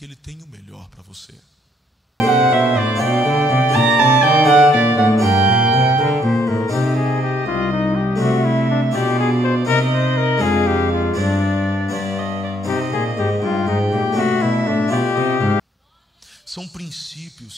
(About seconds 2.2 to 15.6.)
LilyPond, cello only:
\new Staff \with { instrumentName = "Cello" } { \clef bass \time 6/8 \key g \phrygian \tempo 4. = 81 c8 b,8 a,8 b,8 d8 c8 | \key g \minor bes,8 c8 ees8 d8 bes,8 a,8 | g,8 bes,8 c8 d8 bes,8 a,8 | \key c \minor c4. c,4. |
c4. b,4. | c4. f,4. | g,4. g,4. | c8 bes,8 aes,8 g,8 aes,8 bes,8 |
c8 b,8 a,8 b,8 c8 aes,8 | }